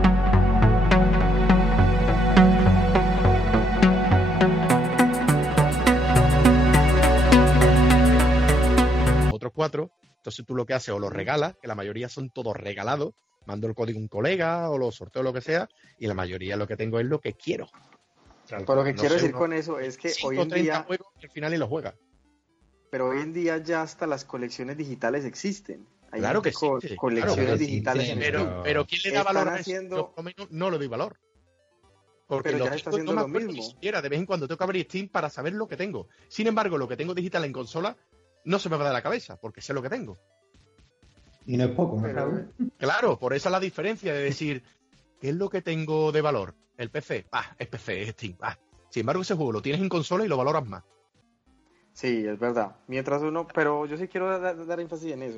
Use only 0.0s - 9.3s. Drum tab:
SH |----------------|----------------|xxxxxxxxx-xxx-xx|xxxxxxxxx-xxx-xx|
CL |----------------|----------------|--x-----x-----x-|----x-----x-----|